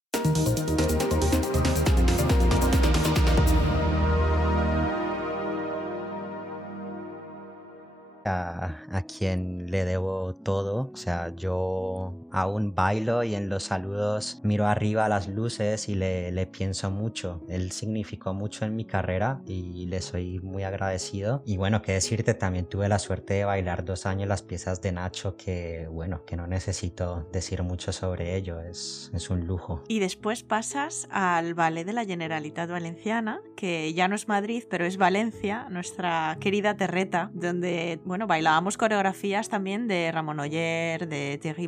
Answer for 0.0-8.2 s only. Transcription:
0.14 0.70 A#3 medium
0.14 0.21 G4 medium
0.14 0.70 A#4 medium
0.14 0.21 D#5 medium
0.14 snare soft
0.14 closed hi-hat medium
0.14 riser medium
0.14 shaker medium
0.24 0.32 D#2 medium
0.24 0.31 D#3 medium
0.24 0.32 D#4 medium
0.24 closed hi-hat medium
0.24 shaker soft
0.35 0.43 D#2 loud
0.35 0.43 D#4 medium
0.35 0.45 D#4 medium
0.35 open hi-hat loud
0.46 0.54 A#1 medium
0.46 0.54 D#4 medium
0.46 0.54 C5 medium
0.46 closed hi-hat medium
0.46 shaker medium
0.57 0.63 D#3 medium
0.57 0.65 D#4 medium
0.57 closed hi-hat medium
0.57 shaker medium
0.68 0.75 D#2 medium
0.68 0.75 D#4 medium
0.68 0.77 D#4 medium
0.68 closed hi-hat medium
0.68 shaker soft
0.78 0.86 D#2 loud
0.78 1.34 A#3 medium
0.78 0.86 D#4 medium
0.78 1.35 A#4 medium
0.78 0.86 C5 medium
0.78 snare medium
0.78 open hi-hat medium
0.84 closed hi-hat medium
0.89 0.97 D#2 medium
0.89 0.96 D#3 medium
0.89 0.97 G4 medium
0.89 closed hi-hat medium
0.89 shaker medium
1.00 1.10 C4 medium
1.00 1.08 G4 medium
1.00 snare medium
1.00 closed hi-hat medium
1.00 shaker medium
1.11 1.18 D#2 medium
1.11 1.19 D#4 medium
1.11 1.19 C5 medium
1.11 closed hi-hat medium
1.11 shaker soft
1.22 1.29 D#2 loud
1.22 1.28 C3 medium
1.22 1.29 G4 medium
1.22 open hi-hat loud
1.32 1.40 D#2 medium
1.32 1.42 C4 medium
1.32 1.40 D#4 medium
1.32 1.40 C5 medium
1.32 snare medium
1.32 closed hi-hat medium
1.32 shaker medium
1.43 2.21 G3 medium
1.43 2.21 G4 medium
1.43 1.51 G4 medium
1.43 closed hi-hat medium
1.43 shaker medium
1.54 1.61 D#2 medium
1.54 1.61 C3 medium
1.54 1.62 C5 medium
1.54 1.62 D#5 medium
1.54 closed hi-hat medium
1.54 shaker soft
1.65 1.72 D#2 loud
1.65 1.75 C4 medium
1.65 1.73 G4 medium
1.65 snare medium
1.65 open hi-hat medium
1.75 1.83 D#2 medium
1.75 1.83 G4 medium
1.75 closed hi-hat medium
1.75 shaker medium
1.86 1.93 C3 medium
1.86 1.94 G#4 medium
1.86 1.94 F5 loud
1.86 kick loud
1.86 snare medium
1.86 closed hi-hat medium
1.86 shaker medium
1.97 2.05 F2 medium
1.97 2.07 C4 medium
1.97 2.05 F4 medium
1.97 closed hi-hat medium
1.97 shaker soft
2.08 2.15 F2 loud
2.08 2.16 F4 medium
2.08 snare medium
2.08 open hi-hat loud
2.18 2.26 D#2 medium
2.18 2.25 C3 medium
2.18 2.26 F4 medium
2.18 2.26 D5 medium
2.18 closed hi-hat medium
2.18 shaker medium
2.29 3.37 A#3 medium
2.29 2.39 C4 medium
2.29 2.37 F4 medium
2.29 3.36 A#4 medium
2.29 kick loud
2.29 snare medium
2.29 closed hi-hat medium
2.29 shaker medium
2.40 2.48 F2 medium
2.40 2.48 F4 medium
2.40 closed hi-hat medium
2.40 shaker soft
2.51 2.59 F2 loud
2.51 2.58 C3 medium
2.51 2.59 A#4 medium
2.51 2.59 D5 medium
2.51 kick medium
2.51 snare medium
2.51 open hi-hat medium
2.56 closed hi-hat medium
2.62 2.69 F2 medium
2.62 2.72 C4 medium
2.62 2.70 A#4 medium
2.62 closed hi-hat medium
2.62 shaker medium
2.72 2.80 A#4 medium
2.72 kick loud
2.72 snare medium
2.72 closed hi-hat medium
2.72 shaker medium
2.83 2.91 D#2 medium
2.83 2.90 D#3 medium
2.83 2.91 A#4 medium
2.83 2.91 D5 medium
2.83 snare medium
2.83 closed hi-hat medium
2.83 shaker soft
2.94 3.02 D#2 loud
2.94 3.04 D#4 medium
2.94 3.02 A#4 medium
2.94 snare loud
2.94 open hi-hat loud
3.04 3.13 D#2 medium
3.04 3.13 A#4 medium
3.04 3.13 D5 medium
3.04 snare medium
3.04 closed hi-hat medium
3.04 shaker medium
3.16 3.22 D#3 medium
3.16 3.24 A#4 medium
3.16 kick loud
3.16 snare loud
3.16 closed hi-hat medium
3.16 shaker medium
3.27 3.34 D#2 medium
3.27 3.36 D#4 medium
3.27 3.34 D5 medium
3.27 3.34 F5 medium
3.27 snare medium
3.27 closed hi-hat medium
3.27 shaker soft
3.37 4.85 D#2 loud
3.37 3.78 D#3 medium
3.37 6.99 G3 medium
3.37 6.99 D#4 medium
3.37 6.99 F4 medium
3.37 6.99 A#4 medium
3.37 6.99 D#5 loud
3.37 kick loud
3.37 impact medium
3.47 shaker medium

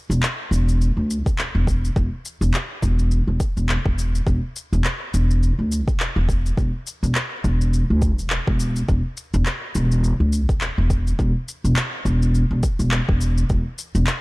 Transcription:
0.10 0.18 E1 medium
0.10 shaker soft
0.23 clap loud
0.23 shaker soft
0.51 0.88 E1 loud
0.51 shaker medium
0.69 shaker soft
0.81 shaker soft
0.97 1.26 D2 medium
1.11 shaker medium
1.26 1.44 E1 medium
1.26 kick loud
1.26 shaker soft
1.39 clap medium
1.39 shaker soft
1.55 1.89 E1 medium
1.67 kick loud
1.67 shaker medium
1.85 shaker soft
1.96 2.07 E1 medium
1.96 kick loud
1.96 shaker soft
2.25 shaker medium
2.41 2.49 E1 medium
2.41 shaker soft
2.54 clap loud
2.54 shaker soft
2.83 3.19 E1 loud
2.83 kick medium
2.83 shaker medium
2.99 shaker soft
3.11 shaker soft
3.27 3.36 E1 medium
3.40 kick loud
3.40 shaker medium
3.57 3.74 E1 medium
3.57 shaker soft
3.69 clap medium
3.69 shaker soft
3.86 4.20 E1 medium
3.86 kick loud
3.99 shaker medium
4.15 shaker soft
4.27 4.38 E1 medium
4.27 kick loud
4.27 shaker soft
4.56 shaker medium
4.73 4.81 E1 medium
4.73 shaker soft
4.84 clap medium
4.84 shaker soft
5.14 5.50 E1 loud
5.14 shaker medium
5.31 shaker soft
5.43 shaker soft
5.59 5.88 D2 medium
5.72 shaker medium
5.88 6.05 E1 medium
5.88 kick loud
5.88 shaker soft
6.00 clap medium
6.00 shaker soft
6.16 6.51 E1 medium
6.29 kick loud
6.29 shaker medium
6.46 shaker soft
6.57 6.69 E1 medium
6.57 kick loud
6.57 shaker soft
6.87 shaker medium
7.03 7.11 E1 medium
7.03 shaker soft
7.15 clap medium
7.15 shaker soft
7.44 7.81 E1 loud
7.44 kick medium
7.44 shaker medium
7.61 shaker soft
7.74 shaker soft
7.90 8.19 D2 medium
8.02 kick loud
8.02 shaker medium
8.19 8.36 E1 medium
8.19 shaker soft
8.30 clap medium
8.30 shaker soft
8.47 8.82 E1 medium
8.47 kick loud
8.60 shaker medium
8.76 shaker soft
8.89 9.00 E1 medium
8.89 kick loud
8.89 shaker soft
9.17 shaker medium
9.34 9.42 E1 loud
9.34 shaker soft
9.46 clap medium
9.46 shaker soft
9.75 10.12 E1 loud
9.75 shaker medium
9.92 shaker soft
10.04 shaker soft
10.20 10.49 D2 medium
10.33 shaker medium
10.49 10.67 E1 medium
10.49 kick loud
10.49 shaker soft
10.61 clap medium
10.61 shaker soft
10.78 11.13 E1 medium
10.90 kick medium
10.90 shaker medium
11.07 shaker soft
11.19 11.30 E1 loud
11.19 kick loud
11.19 shaker soft
11.48 shaker medium
11.64 11.73 E1 medium
11.64 shaker soft
11.76 clap loud
11.76 shaker soft
12.05 12.42 E1 loud
12.05 kick medium
12.05 shaker medium
12.22 shaker soft
12.35 shaker soft
12.51 12.59 E1 medium
12.63 kick medium
12.63 shaker medium
12.79 12.97 E1 medium
12.79 shaker soft
12.91 clap medium
12.91 shaker soft
13.09 13.43 E1 medium
13.09 kick loud
13.21 shaker medium
13.38 shaker soft
13.50 13.61 E1 medium
13.50 kick loud
13.50 shaker soft
13.78 shaker medium
13.95 14.03 E1 medium
13.95 shaker soft
14.07 clap loud
14.07 shaker soft

